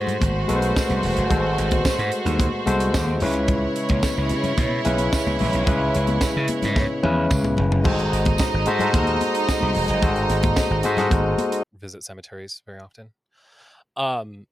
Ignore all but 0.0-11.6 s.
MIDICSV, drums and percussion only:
0, 0, Header, 1, 2, 480
1, 0, Start_track
1, 0, Tempo, 544959
1, 1149, Time_signature, 4, 2, 24, 8
1, 10248, End_track
2, 0, Start_track
2, 0, Title_t, "Drums"
2, 62, Note_on_c, 9, 64, 77
2, 75, Note_on_c, 9, 42, 40
2, 150, Note_off_c, 9, 64, 0
2, 163, Note_off_c, 9, 42, 0
2, 182, Note_on_c, 9, 62, 41
2, 182, Note_on_c, 9, 63, 81
2, 190, Note_on_c, 9, 36, 102
2, 193, Note_on_c, 9, 42, 82
2, 270, Note_off_c, 9, 62, 0
2, 270, Note_off_c, 9, 63, 0
2, 278, Note_off_c, 9, 36, 0
2, 281, Note_off_c, 9, 42, 0
2, 427, Note_on_c, 9, 63, 74
2, 431, Note_on_c, 9, 42, 66
2, 515, Note_off_c, 9, 63, 0
2, 519, Note_off_c, 9, 42, 0
2, 548, Note_on_c, 9, 42, 56
2, 636, Note_off_c, 9, 42, 0
2, 669, Note_on_c, 9, 62, 31
2, 674, Note_on_c, 9, 36, 103
2, 675, Note_on_c, 9, 38, 108
2, 676, Note_on_c, 9, 54, 95
2, 757, Note_off_c, 9, 62, 0
2, 762, Note_off_c, 9, 36, 0
2, 763, Note_off_c, 9, 38, 0
2, 764, Note_off_c, 9, 54, 0
2, 785, Note_on_c, 9, 63, 75
2, 791, Note_on_c, 9, 42, 32
2, 873, Note_off_c, 9, 63, 0
2, 879, Note_off_c, 9, 42, 0
2, 904, Note_on_c, 9, 62, 36
2, 904, Note_on_c, 9, 64, 69
2, 907, Note_on_c, 9, 46, 73
2, 992, Note_off_c, 9, 62, 0
2, 992, Note_off_c, 9, 64, 0
2, 995, Note_off_c, 9, 46, 0
2, 1028, Note_on_c, 9, 42, 48
2, 1116, Note_off_c, 9, 42, 0
2, 1146, Note_on_c, 9, 64, 84
2, 1150, Note_on_c, 9, 36, 108
2, 1153, Note_on_c, 9, 42, 71
2, 1234, Note_off_c, 9, 64, 0
2, 1238, Note_off_c, 9, 36, 0
2, 1241, Note_off_c, 9, 42, 0
2, 1395, Note_on_c, 9, 42, 59
2, 1483, Note_off_c, 9, 42, 0
2, 1507, Note_on_c, 9, 42, 50
2, 1510, Note_on_c, 9, 63, 81
2, 1514, Note_on_c, 9, 36, 92
2, 1595, Note_off_c, 9, 42, 0
2, 1598, Note_off_c, 9, 63, 0
2, 1602, Note_off_c, 9, 36, 0
2, 1622, Note_on_c, 9, 62, 38
2, 1628, Note_on_c, 9, 54, 88
2, 1630, Note_on_c, 9, 36, 102
2, 1635, Note_on_c, 9, 38, 115
2, 1710, Note_off_c, 9, 62, 0
2, 1716, Note_off_c, 9, 54, 0
2, 1718, Note_off_c, 9, 36, 0
2, 1723, Note_off_c, 9, 38, 0
2, 1755, Note_on_c, 9, 42, 31
2, 1843, Note_off_c, 9, 42, 0
2, 1864, Note_on_c, 9, 42, 61
2, 1952, Note_off_c, 9, 42, 0
2, 1985, Note_on_c, 9, 64, 78
2, 1993, Note_on_c, 9, 42, 46
2, 2073, Note_off_c, 9, 64, 0
2, 2081, Note_off_c, 9, 42, 0
2, 2102, Note_on_c, 9, 63, 93
2, 2110, Note_on_c, 9, 36, 108
2, 2113, Note_on_c, 9, 42, 78
2, 2190, Note_off_c, 9, 63, 0
2, 2198, Note_off_c, 9, 36, 0
2, 2201, Note_off_c, 9, 42, 0
2, 2347, Note_on_c, 9, 62, 35
2, 2347, Note_on_c, 9, 63, 73
2, 2352, Note_on_c, 9, 42, 68
2, 2435, Note_off_c, 9, 62, 0
2, 2435, Note_off_c, 9, 63, 0
2, 2440, Note_off_c, 9, 42, 0
2, 2469, Note_on_c, 9, 42, 58
2, 2557, Note_off_c, 9, 42, 0
2, 2591, Note_on_c, 9, 38, 109
2, 2593, Note_on_c, 9, 36, 110
2, 2594, Note_on_c, 9, 54, 104
2, 2679, Note_off_c, 9, 38, 0
2, 2681, Note_off_c, 9, 36, 0
2, 2682, Note_off_c, 9, 54, 0
2, 2710, Note_on_c, 9, 63, 69
2, 2798, Note_off_c, 9, 63, 0
2, 2821, Note_on_c, 9, 46, 75
2, 2829, Note_on_c, 9, 62, 32
2, 2829, Note_on_c, 9, 64, 76
2, 2909, Note_off_c, 9, 46, 0
2, 2917, Note_off_c, 9, 62, 0
2, 2917, Note_off_c, 9, 64, 0
2, 2939, Note_on_c, 9, 42, 47
2, 3027, Note_off_c, 9, 42, 0
2, 3065, Note_on_c, 9, 42, 68
2, 3068, Note_on_c, 9, 36, 108
2, 3069, Note_on_c, 9, 64, 79
2, 3153, Note_off_c, 9, 42, 0
2, 3157, Note_off_c, 9, 36, 0
2, 3157, Note_off_c, 9, 64, 0
2, 3309, Note_on_c, 9, 42, 63
2, 3397, Note_off_c, 9, 42, 0
2, 3424, Note_on_c, 9, 42, 54
2, 3429, Note_on_c, 9, 63, 80
2, 3433, Note_on_c, 9, 36, 97
2, 3512, Note_off_c, 9, 42, 0
2, 3517, Note_off_c, 9, 63, 0
2, 3521, Note_off_c, 9, 36, 0
2, 3546, Note_on_c, 9, 54, 94
2, 3549, Note_on_c, 9, 36, 104
2, 3549, Note_on_c, 9, 38, 108
2, 3634, Note_off_c, 9, 54, 0
2, 3637, Note_off_c, 9, 36, 0
2, 3637, Note_off_c, 9, 38, 0
2, 3782, Note_on_c, 9, 42, 66
2, 3790, Note_on_c, 9, 62, 46
2, 3870, Note_off_c, 9, 42, 0
2, 3878, Note_off_c, 9, 62, 0
2, 3907, Note_on_c, 9, 64, 81
2, 3910, Note_on_c, 9, 42, 44
2, 3995, Note_off_c, 9, 64, 0
2, 3998, Note_off_c, 9, 42, 0
2, 4028, Note_on_c, 9, 62, 41
2, 4028, Note_on_c, 9, 63, 84
2, 4032, Note_on_c, 9, 36, 114
2, 4033, Note_on_c, 9, 42, 79
2, 4117, Note_off_c, 9, 62, 0
2, 4117, Note_off_c, 9, 63, 0
2, 4120, Note_off_c, 9, 36, 0
2, 4121, Note_off_c, 9, 42, 0
2, 4270, Note_on_c, 9, 42, 72
2, 4282, Note_on_c, 9, 62, 31
2, 4282, Note_on_c, 9, 63, 75
2, 4359, Note_off_c, 9, 42, 0
2, 4370, Note_off_c, 9, 62, 0
2, 4370, Note_off_c, 9, 63, 0
2, 4390, Note_on_c, 9, 42, 56
2, 4478, Note_off_c, 9, 42, 0
2, 4516, Note_on_c, 9, 36, 115
2, 4516, Note_on_c, 9, 38, 119
2, 4518, Note_on_c, 9, 54, 95
2, 4523, Note_on_c, 9, 62, 32
2, 4604, Note_off_c, 9, 36, 0
2, 4604, Note_off_c, 9, 38, 0
2, 4606, Note_off_c, 9, 54, 0
2, 4611, Note_off_c, 9, 62, 0
2, 4639, Note_on_c, 9, 63, 74
2, 4727, Note_off_c, 9, 63, 0
2, 4747, Note_on_c, 9, 46, 75
2, 4758, Note_on_c, 9, 62, 36
2, 4758, Note_on_c, 9, 64, 73
2, 4835, Note_off_c, 9, 46, 0
2, 4846, Note_off_c, 9, 62, 0
2, 4846, Note_off_c, 9, 64, 0
2, 4869, Note_on_c, 9, 42, 48
2, 4957, Note_off_c, 9, 42, 0
2, 4994, Note_on_c, 9, 42, 73
2, 4994, Note_on_c, 9, 64, 82
2, 4995, Note_on_c, 9, 36, 116
2, 5082, Note_off_c, 9, 42, 0
2, 5082, Note_off_c, 9, 64, 0
2, 5083, Note_off_c, 9, 36, 0
2, 5237, Note_on_c, 9, 42, 59
2, 5325, Note_off_c, 9, 42, 0
2, 5349, Note_on_c, 9, 42, 51
2, 5358, Note_on_c, 9, 63, 75
2, 5437, Note_off_c, 9, 42, 0
2, 5446, Note_off_c, 9, 63, 0
2, 5469, Note_on_c, 9, 38, 100
2, 5471, Note_on_c, 9, 54, 101
2, 5473, Note_on_c, 9, 36, 93
2, 5476, Note_on_c, 9, 62, 40
2, 5557, Note_off_c, 9, 38, 0
2, 5559, Note_off_c, 9, 54, 0
2, 5561, Note_off_c, 9, 36, 0
2, 5564, Note_off_c, 9, 62, 0
2, 5705, Note_on_c, 9, 42, 70
2, 5715, Note_on_c, 9, 63, 66
2, 5793, Note_off_c, 9, 42, 0
2, 5803, Note_off_c, 9, 63, 0
2, 5832, Note_on_c, 9, 64, 80
2, 5837, Note_on_c, 9, 42, 45
2, 5838, Note_on_c, 9, 38, 39
2, 5920, Note_off_c, 9, 64, 0
2, 5925, Note_off_c, 9, 42, 0
2, 5926, Note_off_c, 9, 38, 0
2, 5953, Note_on_c, 9, 63, 78
2, 5955, Note_on_c, 9, 36, 100
2, 5959, Note_on_c, 9, 38, 55
2, 6041, Note_off_c, 9, 63, 0
2, 6043, Note_off_c, 9, 36, 0
2, 6047, Note_off_c, 9, 38, 0
2, 6194, Note_on_c, 9, 62, 32
2, 6194, Note_on_c, 9, 63, 76
2, 6197, Note_on_c, 9, 48, 74
2, 6282, Note_off_c, 9, 62, 0
2, 6282, Note_off_c, 9, 63, 0
2, 6285, Note_off_c, 9, 48, 0
2, 6434, Note_on_c, 9, 62, 32
2, 6435, Note_on_c, 9, 47, 87
2, 6438, Note_on_c, 9, 36, 108
2, 6439, Note_on_c, 9, 54, 94
2, 6523, Note_off_c, 9, 47, 0
2, 6523, Note_off_c, 9, 62, 0
2, 6526, Note_off_c, 9, 36, 0
2, 6527, Note_off_c, 9, 54, 0
2, 6548, Note_on_c, 9, 63, 73
2, 6557, Note_on_c, 9, 45, 76
2, 6636, Note_off_c, 9, 63, 0
2, 6645, Note_off_c, 9, 45, 0
2, 6666, Note_on_c, 9, 62, 34
2, 6666, Note_on_c, 9, 64, 79
2, 6676, Note_on_c, 9, 43, 97
2, 6754, Note_off_c, 9, 62, 0
2, 6754, Note_off_c, 9, 64, 0
2, 6764, Note_off_c, 9, 43, 0
2, 6799, Note_on_c, 9, 43, 96
2, 6887, Note_off_c, 9, 43, 0
2, 6908, Note_on_c, 9, 64, 82
2, 6916, Note_on_c, 9, 36, 127
2, 6918, Note_on_c, 9, 49, 103
2, 6997, Note_off_c, 9, 64, 0
2, 7004, Note_off_c, 9, 36, 0
2, 7006, Note_off_c, 9, 49, 0
2, 7036, Note_on_c, 9, 42, 34
2, 7124, Note_off_c, 9, 42, 0
2, 7163, Note_on_c, 9, 42, 60
2, 7251, Note_off_c, 9, 42, 0
2, 7269, Note_on_c, 9, 42, 51
2, 7271, Note_on_c, 9, 63, 90
2, 7278, Note_on_c, 9, 36, 94
2, 7357, Note_off_c, 9, 42, 0
2, 7359, Note_off_c, 9, 63, 0
2, 7366, Note_off_c, 9, 36, 0
2, 7383, Note_on_c, 9, 54, 108
2, 7394, Note_on_c, 9, 36, 110
2, 7397, Note_on_c, 9, 38, 115
2, 7471, Note_off_c, 9, 54, 0
2, 7482, Note_off_c, 9, 36, 0
2, 7485, Note_off_c, 9, 38, 0
2, 7625, Note_on_c, 9, 42, 67
2, 7634, Note_on_c, 9, 62, 42
2, 7713, Note_off_c, 9, 42, 0
2, 7722, Note_off_c, 9, 62, 0
2, 7745, Note_on_c, 9, 64, 88
2, 7754, Note_on_c, 9, 42, 44
2, 7833, Note_off_c, 9, 64, 0
2, 7842, Note_off_c, 9, 42, 0
2, 7867, Note_on_c, 9, 63, 81
2, 7873, Note_on_c, 9, 36, 121
2, 7874, Note_on_c, 9, 42, 81
2, 7955, Note_off_c, 9, 63, 0
2, 7961, Note_off_c, 9, 36, 0
2, 7962, Note_off_c, 9, 42, 0
2, 7989, Note_on_c, 9, 42, 38
2, 8077, Note_off_c, 9, 42, 0
2, 8112, Note_on_c, 9, 42, 66
2, 8113, Note_on_c, 9, 62, 37
2, 8113, Note_on_c, 9, 63, 84
2, 8200, Note_off_c, 9, 42, 0
2, 8201, Note_off_c, 9, 62, 0
2, 8201, Note_off_c, 9, 63, 0
2, 8233, Note_on_c, 9, 42, 59
2, 8322, Note_off_c, 9, 42, 0
2, 8355, Note_on_c, 9, 38, 112
2, 8355, Note_on_c, 9, 54, 102
2, 8356, Note_on_c, 9, 36, 101
2, 8443, Note_off_c, 9, 38, 0
2, 8443, Note_off_c, 9, 54, 0
2, 8444, Note_off_c, 9, 36, 0
2, 8461, Note_on_c, 9, 63, 72
2, 8549, Note_off_c, 9, 63, 0
2, 8584, Note_on_c, 9, 46, 79
2, 8587, Note_on_c, 9, 62, 38
2, 8587, Note_on_c, 9, 64, 75
2, 8672, Note_off_c, 9, 46, 0
2, 8675, Note_off_c, 9, 62, 0
2, 8675, Note_off_c, 9, 64, 0
2, 8702, Note_on_c, 9, 42, 55
2, 8791, Note_off_c, 9, 42, 0
2, 8826, Note_on_c, 9, 64, 79
2, 8828, Note_on_c, 9, 42, 76
2, 8830, Note_on_c, 9, 36, 121
2, 8914, Note_off_c, 9, 64, 0
2, 8916, Note_off_c, 9, 42, 0
2, 8918, Note_off_c, 9, 36, 0
2, 8948, Note_on_c, 9, 42, 35
2, 9036, Note_off_c, 9, 42, 0
2, 9068, Note_on_c, 9, 42, 62
2, 9068, Note_on_c, 9, 62, 42
2, 9156, Note_off_c, 9, 42, 0
2, 9156, Note_off_c, 9, 62, 0
2, 9185, Note_on_c, 9, 42, 52
2, 9190, Note_on_c, 9, 63, 90
2, 9193, Note_on_c, 9, 36, 99
2, 9273, Note_off_c, 9, 42, 0
2, 9278, Note_off_c, 9, 63, 0
2, 9281, Note_off_c, 9, 36, 0
2, 9305, Note_on_c, 9, 38, 113
2, 9305, Note_on_c, 9, 54, 94
2, 9308, Note_on_c, 9, 36, 102
2, 9393, Note_off_c, 9, 38, 0
2, 9393, Note_off_c, 9, 54, 0
2, 9396, Note_off_c, 9, 36, 0
2, 9540, Note_on_c, 9, 42, 68
2, 9549, Note_on_c, 9, 62, 47
2, 9628, Note_off_c, 9, 42, 0
2, 9638, Note_off_c, 9, 62, 0
2, 9662, Note_on_c, 9, 64, 85
2, 9670, Note_on_c, 9, 42, 47
2, 9671, Note_on_c, 9, 38, 42
2, 9750, Note_off_c, 9, 64, 0
2, 9758, Note_off_c, 9, 42, 0
2, 9759, Note_off_c, 9, 38, 0
2, 9779, Note_on_c, 9, 62, 39
2, 9779, Note_on_c, 9, 63, 91
2, 9788, Note_on_c, 9, 36, 107
2, 9789, Note_on_c, 9, 42, 80
2, 9868, Note_off_c, 9, 62, 0
2, 9868, Note_off_c, 9, 63, 0
2, 9876, Note_off_c, 9, 36, 0
2, 9877, Note_off_c, 9, 42, 0
2, 10024, Note_on_c, 9, 62, 36
2, 10024, Note_on_c, 9, 63, 79
2, 10028, Note_on_c, 9, 42, 73
2, 10112, Note_off_c, 9, 62, 0
2, 10112, Note_off_c, 9, 63, 0
2, 10116, Note_off_c, 9, 42, 0
2, 10149, Note_on_c, 9, 42, 62
2, 10237, Note_off_c, 9, 42, 0
2, 10248, End_track
0, 0, End_of_file